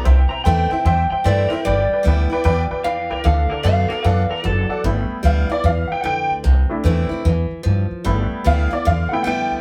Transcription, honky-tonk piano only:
X:1
M:4/4
L:1/8
Q:"Swing" 1/4=150
K:Gmix
V:1 name="Honky-tonk piano"
[ceg] [ceg] [ceg] [ceg] [ceg] [ceg] [ceg] [ceg] | [Bdg] [Bdg] [Bdg] [Bdg] [Bdg] [Bdg] [Bdg] [Bdg] | [Ad^f] [Adf] [Adf] [Adf] [Adf] [Adf] [Adf] [Adf] | z2 f d f [^fg] [fg] z |
z8 | z2 f d f [^fg] [fg] z |]
V:2 name="Honky-tonk piano"
z8 | z8 | z8 | [A,B,E] z6 z |
z [A,DE]3 z4 | [A,B,E]3 z2 [A,B,E] z2 |]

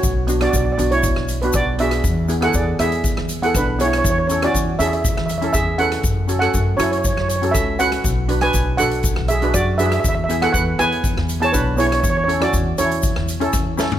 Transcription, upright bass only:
X:1
M:4/4
L:1/16
Q:1/4=120
K:A
V:1 name="Upright bass" clef=bass
B,,,4 B,,,2 B,,,3 B,,,3 B,,,4 | E,,4 E,,2 E,,3 E,,3 B,,,4 | E,,4 E,,2 E,,3 E,,3 E,,4 | F,,4 F,,2 F,,3 F,,3 C,,4 |
B,,,4 B,,,2 B,,,3 B,,,3 F,,4 | E,,4 E,,2 E,,3 E,,3 B,,,4 | E,,4 E,,2 E,,3 E,,3 E,,4 |]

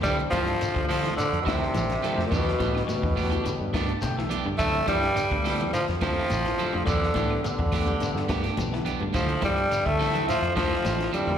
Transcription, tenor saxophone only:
X:1
M:4/4
L:1/16
Q:1/4=105
K:Ddor
V:1 name="Tenor saxophone" clef=bass
G,2 F,4 F,2 D,2 C,6 | B,,4 B,,8 z4 | A,2 G,6 F,2 F,6 | D,4 D,8 z4 |
F,2 G,3 A,3 F,2 F,4 G,2 |]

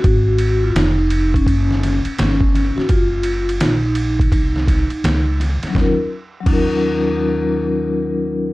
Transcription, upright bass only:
X:1
M:4/4
L:1/16
Q:"Swing 16ths" 1/4=84
K:Ebm
V:1 name="Upright bass" clef=bass
A,,,4 F,,,4 G,,,3 z =G,,,3 z | G,,,4 B,,,4 =C,,3 z D,,3 z | E,,2 z2 E,,12 |]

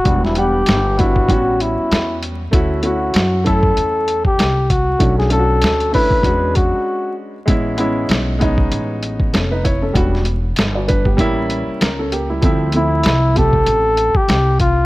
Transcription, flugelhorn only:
X:1
M:4/4
L:1/16
Q:"Swing 16ths" 1/4=97
K:Dmix
V:1 name="Flugelhorn"
F E G4 F4 E4 z2 | z2 F4 A4- A G3 F2- | F ^G A4 B4 F4 z2 | z16 |
z16 | z2 E4 A4- A G3 =F2 |]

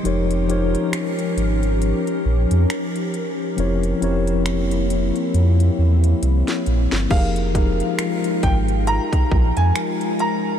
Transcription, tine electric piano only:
X:1
M:4/4
L:1/8
Q:"Swing 16ths" 1/4=68
K:Fm
V:1 name="Tine electric piano"
[F,EGBd] [F,EGBd]3 z4 | [F,C=EGBd] [F,CEGBd]3 z4 | [F,EGAB] [F,EGAB]3 z4 |]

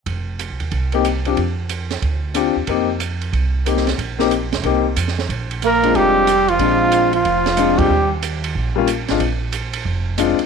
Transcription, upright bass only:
X:1
M:4/4
L:1/8
Q:"Swing" 1/4=184
K:Bbmix
V:1 name="Upright bass" clef=bass
F,,,2- (3F,,, C,, E,, C,,4 | F,,4 D,,3 E,, | F,,4 C,,4 | B,,,3 =E,,, C,,2 F,,2 |
B,,,4 F,,,4 | B,,,4 F,,,3 =E,, | E,,4 B,,,3 A,,, | B,,,4 F,,,3 z |]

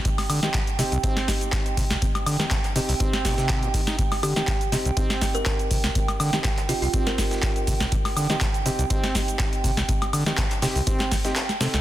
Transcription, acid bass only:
X:1
M:4/4
L:1/16
Q:"Swing 16ths" 1/4=122
K:Cm
V:1 name="Acid bass" clef=bass
C, z D, E, C, z C, C,, C2 C, z3 C, C,, | C, z D, E, C, z C, C,, C2 B,, C,2 B,, E, E | C, z D, E, C, z C, C,, C2 C, z3 C, C,, | C, z D, E, C, z C, C,, C2 C, z3 C, C,, |
C, z D, E, C, z C, C,, C2 C, z3 C, C,, | C, z D, E, C, z C, C,, C2 C, z3 C, C,, |]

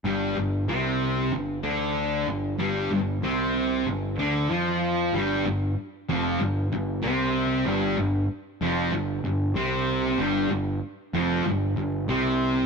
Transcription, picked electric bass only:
X:1
M:4/4
L:1/8
Q:1/4=95
K:Flyd
V:1 name="Picked electric bass" clef=bass
G,,, G,,, C,,2 G,,, D,,2 G,,, | G,,, G,,, C,,2 G,,, D,, F,,2 | G,,, G,,, z F,,, G,,, G,,, C,,2 | G,,, G,,, z F,,, G,,, G,,, C,,2 |
G,,, G,,, z F,,, G,,, G,,, C,,2 |]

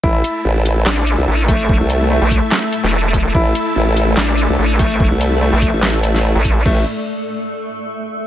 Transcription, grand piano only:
X:1
M:4/4
L:1/8
Q:"Swing 16ths" 1/4=145
K:Cmix
V:1 name="Grand piano"
E4 D3 A,- | A,2 A,6 | E4 D3 A,- | A,2 A,6 |
A, z6 z |]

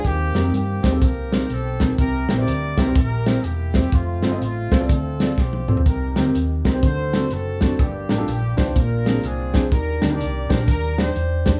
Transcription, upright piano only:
X:1
M:4/4
L:1/16
Q:"Swing" 1/4=124
K:Eblyd
V:1 name="Upright piano"
z2 [CEGB] [CEGB] z2 [CEGc] [CEGA] z2 [CEGc] z3 [CEGB] z | z2 [C=EGB] [CEGc] z2 [CEGB] [CEGc] z2 [CEGc] z3 [CEGc] z | z2 [CFAc] [CFAe] z2 [CFAc] [CFAd] z2 [CFAd] z3 [CFAc] z | z2 [CEGB] [CEGB] z2 [CEGB] [CEGc] z2 [CD^FA] z3 [CDFc] z |
z2 [DFGB] [DFGA] z2 [DFGc] [DFGc] z2 [CD_AB] z3 [CDAc] z | z2 [DEGB] [DEGB] z2 [DEGc] [DEGB] z2 [DEGc] z3 [DEGc] z |]
V:2 name="Upright piano" clef=bass
E,6 z8 z2 | C,6 z8 z2 | z16 | C,6 z2 D,6 z2 |
G,,6 z2 B,,6 z2 | E,6 z8 z2 |]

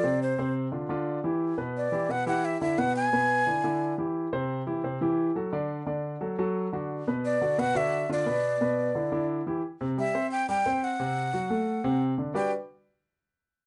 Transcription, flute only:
X:1
M:4/4
L:1/8
Q:1/4=175
K:G
V:1 name="Flute"
d c2 z4 z | z2 d2 f f e e | f _a6 z | z8 |
z8 | z2 d2 f e2 d- | d6 z2 | z2 e2 g g2 f- |
f6 z2 | g z6 z |]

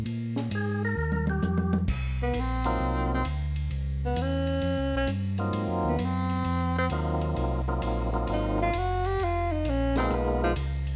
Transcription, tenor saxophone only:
X:1
M:4/4
L:1/8
Q:"Swing" 1/4=131
K:Abmix
V:1 name="Tenor saxophone"
z8 | z _C =C3 C z2 | z _C D3 D z2 | z _C =C3 C z2 |
z4 E F G =G | F E D C _C F, z2 |]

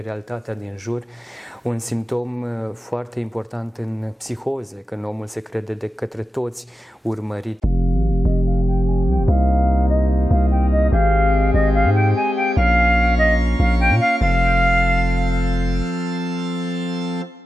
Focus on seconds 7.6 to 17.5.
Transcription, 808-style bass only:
X:1
M:4/4
L:1/16
Q:1/4=146
K:Fm
V:1 name="808-style bass" clef=bass
F,,,3 A,,,3/2 F,,,3/2 F,,,8 C,, F,,, | C,,8- C,,2 C,,6 | A,,,6 A,,,3 A,,3 z4 | B,,,8- B,,,2 B,,,3 B,, z2 |
F,,,16 | z16 |]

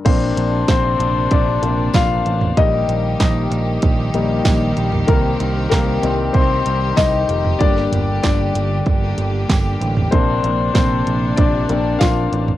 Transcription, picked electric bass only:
X:1
M:4/4
L:1/8
Q:1/4=95
K:Bb
V:1 name="Picked electric bass" clef=bass
B,,, B,,, B,,, B,,, B,,, B,,, B,,, A,,, | B,,, B,,, B,,, B,,, B,,, B,,, B,,, B,,, | C,, C,, C,, C,, C,, C,, C,, F,,, | G,,, G,,, G,,, G,,, G,,, G,,, G,,, A,,, |
B,,, B,,, B,,, B,,, B,,, B,,, B,,, A,,, |]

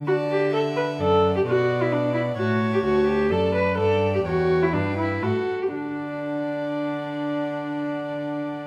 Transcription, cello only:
X:1
M:3/4
L:1/8
Q:1/4=125
K:D
V:1 name="Cello" clef=bass
D,4 F,,2 | B,,4 A,,2 | D,,2 F,,2 G,,2 | E,,2 G,,2 A,, z |
D,6- | D,6 |]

